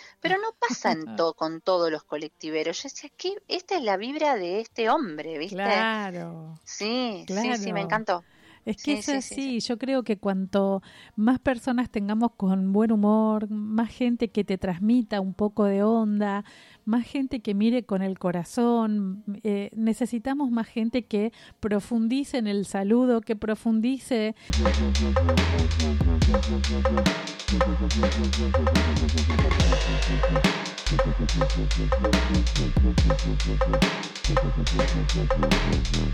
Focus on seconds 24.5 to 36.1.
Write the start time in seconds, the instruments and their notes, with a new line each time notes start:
24.53 wobble bass C#2, closed hi-hat, ride
24.65 snare, low woodblock
24.74 closed hi-hat
24.95 closed hi-hat, ride
25.16 wobble bass E2, low woodblock
25.29 low woodblock
25.37 snare, closed hi-hat, ride
25.58 kick, closed hi-hat
25.71 closed hi-hat
25.75 wobble bass D#2
25.80 closed hi-hat, ride
26.01 wobble bass E2, kick
26.22 wobble bass C#2, kick, closed hi-hat, ride
26.34 low woodblock
26.43 closed hi-hat
26.64 closed hi-hat, ride
26.85 low woodblock
26.97 low woodblock
27.06 snare, closed hi-hat, ride
27.27 closed hi-hat
27.39 closed hi-hat
27.48 wobble bass B1, closed hi-hat, ride
27.61 low woodblock
27.91 wobble bass C#2, closed hi-hat, ride
28.03 snare, low woodblock
28.12 closed hi-hat
28.24 closed hi-hat
28.33 closed hi-hat, ride
28.54 wobble bass D#2, low woodblock
28.67 low woodblock
28.75 snare, closed hi-hat, ride
28.96 kick, closed hi-hat
29.09 closed hi-hat
29.18 closed hi-hat, ride
29.30 cross-stick
29.39 kick, cross-stick
29.51 cross-stick
29.60 wobble bass G#1, kick, closed hi-hat, crash, ride
29.72 low woodblock
29.81 closed hi-hat
30.02 closed hi-hat, ride
30.23 low woodblock
30.36 low woodblock
30.44 snare, closed hi-hat, ride
30.66 closed hi-hat
30.78 closed hi-hat
30.86 wobble bass F#1, closed hi-hat, ride
30.99 low woodblock
31.29 wobble bass G#1, closed hi-hat, ride
31.41 low woodblock
31.50 closed hi-hat
31.71 closed hi-hat, ride
31.92 wobble bass B1, low woodblock
32.04 low woodblock
32.13 snare, closed hi-hat, ride
32.34 kick, closed hi-hat
32.47 closed hi-hat
32.56 closed hi-hat, ride
32.77 wobble bass B1, kick
32.98 wobble bass G#1, kick, closed hi-hat, ride
33.10 low woodblock
33.19 closed hi-hat
33.40 closed hi-hat, ride
33.61 low woodblock
33.73 low woodblock
33.82 snare, closed hi-hat, ride
34.03 closed hi-hat
34.16 closed hi-hat
34.24 wobble bass F#1, closed hi-hat, ride
34.37 low woodblock
34.67 wobble bass G#1, closed hi-hat, ride
34.79 snare, closed hi-hat, low woodblock
34.88 closed hi-hat
35.09 closed hi-hat, ride
35.30 wobble bass D#1, low woodblock
35.43 low woodblock
35.51 snare, closed hi-hat, ride
35.72 kick, closed hi-hat
35.85 closed hi-hat
35.94 closed hi-hat, ride